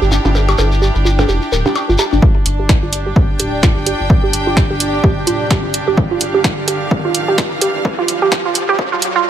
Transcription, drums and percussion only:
0.02 shekere
0.12 percussion blips, shekere
0.25 percussion blips, shekere
0.35 percussion blips, shekere
0.49 percussion blips, shekere
0.58 percussion blips, shekere
0.72 shekere
0.82 shekere
0.95 shekere
1.06 shekere
1.19 percussion blips, shekere
1.29 shekere
1.42 shekere
1.52 shekere
1.66 percussion blips, shekere
1.75 percussion blips, shekere
1.90 shekere
1.98 percussion blips, shekere
2.13 shekere
2.22 kick
2.46 closed hi-hat
2.69 kick, snare
2.93 closed hi-hat
3.16 kick
3.40 closed hi-hat
3.63 kick, snare
3.86 closed hi-hat
4.10 kick
4.33 closed hi-hat
4.57 kick, snare
4.80 closed hi-hat
5.04 kick
5.27 closed hi-hat
5.50 kick, snare
5.74 closed hi-hat
5.97 kick
6.21 closed hi-hat
6.44 kick, snare
6.68 closed hi-hat
6.91 kick
7.15 closed hi-hat
7.38 kick, snare
7.61 closed hi-hat
7.85 kick
8.08 closed hi-hat
8.32 kick, snare
8.55 closed hi-hat
8.79 kick
9.02 closed hi-hat

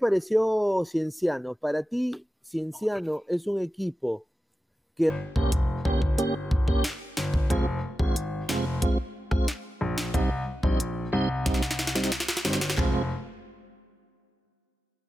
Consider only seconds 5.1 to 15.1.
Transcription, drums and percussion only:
5.36 kick
5.52 kick, closed hi-hat
5.85 kick
6.02 kick
6.18 closed hi-hat
6.51 kick
6.68 kick
6.84 snare, closed hi-hat
7.17 snare
7.34 kick
7.50 kick, closed hi-hat
7.99 kick
8.16 closed hi-hat
8.49 snare
8.82 kick, closed hi-hat
9.31 kick, cross-stick
9.48 snare, closed hi-hat
9.98 snare
10.14 kick, closed hi-hat
10.63 kick
10.80 closed hi-hat
11.46 kick, snare, closed hi-hat
11.54 snare
11.63 snare
11.71 snare
11.79 snare
11.87 snare
11.96 snare
12.04 snare
12.12 snare, closed hi-hat
12.20 snare
12.28 snare
12.37 snare
12.45 snare
12.53 snare
12.61 snare
12.70 snare
12.78 kick, clap

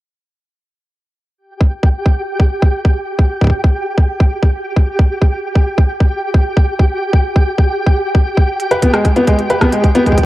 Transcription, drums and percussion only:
1.61 kick
1.83 kick
2.06 kick
2.40 kick
2.62 kick
2.85 kick
3.18 kick
3.41 kick
3.44 kick
3.47 kick
3.50 kick
3.64 kick
3.97 kick
4.20 kick
4.43 kick
4.76 kick
4.99 kick
5.22 kick
5.55 kick
5.78 kick
6.00 kick
6.34 kick
6.57 kick
6.79 kick
7.13 kick
7.36 kick
7.58 kick
7.87 kick
8.15 kick
8.37 kick
8.60 closed hi-hat
8.71 closed hi-hat
8.82 kick, closed hi-hat
8.94 cross-stick, closed hi-hat
9.05 kick, closed hi-hat
9.16 closed hi-hat
9.27 kick, closed hi-hat
9.39 closed hi-hat
9.50 closed hi-hat
9.61 kick, cross-stick, closed hi-hat
9.73 closed hi-hat
9.84 kick, closed hi-hat
9.95 closed hi-hat
10.06 kick, closed hi-hat
10.12 kick
10.18 kick, closed hi-hat

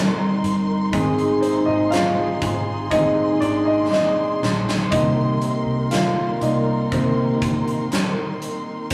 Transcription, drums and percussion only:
0.44 closed hi-hat
0.93 kick, closed hi-hat
1.18 closed hi-hat
1.43 closed hi-hat
1.92 snare, closed hi-hat
2.42 kick, closed hi-hat
2.91 kick, closed hi-hat
3.42 closed hi-hat
3.93 snare
4.43 snare
4.69 snare
4.92 kick, closed hi-hat
5.42 closed hi-hat
5.91 snare, closed hi-hat
6.41 closed hi-hat
6.92 kick, closed hi-hat
7.42 kick, closed hi-hat
7.68 closed hi-hat
7.92 snare, closed hi-hat
8.42 closed hi-hat
8.90 closed hi-hat

